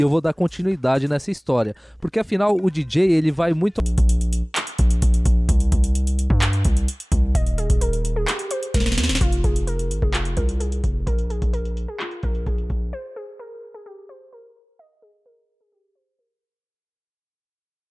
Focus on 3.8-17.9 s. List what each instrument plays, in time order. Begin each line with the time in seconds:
Already playing: 808-style bass A#1
3.86 closed hi-hat
3.98 808-style bass A#1, kick, closed hi-hat
4.09 closed hi-hat
4.21 closed hi-hat
4.33 closed hi-hat
4.56 clap, closed hi-hat
4.67 closed hi-hat
4.78 808-style bass A#1, kick, closed hi-hat
4.90 closed hi-hat
5.02 808-style bass A#1, kick, closed hi-hat
5.14 closed hi-hat
5.25 808-style bass A#1, kick, closed hi-hat
5.49 808-style bass C2, kick, closed hi-hat
5.60 closed hi-hat
5.72 808-style bass C2, kick, closed hi-hat
5.84 closed hi-hat
5.95 closed hi-hat
6.07 closed hi-hat
6.19 closed hi-hat
6.30 808-style bass G2, kick
6.42 clap, closed hi-hat
6.53 closed hi-hat
6.65 808-style bass C2, kick, closed hi-hat
6.77 closed hi-hat
6.88 closed hi-hat
7.00 closed hi-hat
7.12 808-style bass C2, kick, closed hi-hat
7.35 808-style bass D#1, synth pluck D#5, kick, closed hi-hat
7.46 closed hi-hat
7.58 synth pluck G#4, closed hi-hat
7.70 808-style bass D#1, kick, closed hi-hat
7.81 synth pluck A#4, closed hi-hat
7.93 closed hi-hat
8.05 closed hi-hat
8.16 synth pluck G#4
8.28 synth pluck G4, clap, closed hi-hat
8.39 closed hi-hat
8.51 synth pluck C5, closed hi-hat
8.63 closed hi-hat
8.74 808-style bass D#1, synth pluck A#4, kick, snare, closed hi-hat
8.80 snare
8.86 snare, closed hi-hat
8.92 snare
8.98 808-style bass D#2, snare, closed hi-hat
9.03 snare
9.09 808-style bass D#1, snare
9.15 snare
9.21 808-style bass F1, synth pluck F4, kick, closed hi-hat
9.32 closed hi-hat
9.44 808-style bass F1, synth pluck G#4, kick, closed hi-hat
9.56 closed hi-hat
9.67 synth pluck A#4, closed hi-hat
9.79 closed hi-hat
9.91 808-style bass G#1, closed hi-hat
10.02 808-style bass F1, synth pluck G#4, kick
10.14 synth pluck F4, clap, closed hi-hat
10.25 closed hi-hat
10.37 808-style bass C2, synth pluck A#4, kick, closed hi-hat
10.49 closed hi-hat
10.60 synth pluck G#4, closed hi-hat
10.72 closed hi-hat
10.84 808-style bass F1, kick, closed hi-hat
11.07 808-style bass A#1, synth pluck A#4, kick, closed hi-hat
11.19 closed hi-hat
11.30 synth pluck G#4, closed hi-hat
11.42 808-style bass A#1, kick, closed hi-hat
11.53 synth pluck A#4, closed hi-hat
11.65 closed hi-hat
11.77 closed hi-hat
11.88 synth pluck G#4
12.00 synth pluck F4, clap, closed hi-hat
12.11 closed hi-hat
12.23 808-style bass A#1, synth pluck A#4, kick, closed hi-hat
12.35 closed hi-hat
12.46 808-style bass A#1, synth pluck G#4, kick, closed hi-hat
12.58 closed hi-hat
12.70 808-style bass A#1, kick, closed hi-hat
12.93 synth pluck C5
13.16 synth pluck G#4
13.39 synth pluck A#4
13.74 synth pluck G#4
13.86 synth pluck G4
14.09 synth pluck C5
14.33 synth pluck A#4
14.79 synth pluck D#5
15.02 synth pluck G#4
15.26 synth pluck A#4
15.61 synth pluck G#4
15.72 synth pluck G4
15.95 synth pluck C5
16.19 synth pluck A#4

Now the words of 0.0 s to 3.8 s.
eu vou dar continuidade nessa história. Porque afinal o DJ, ele vai muito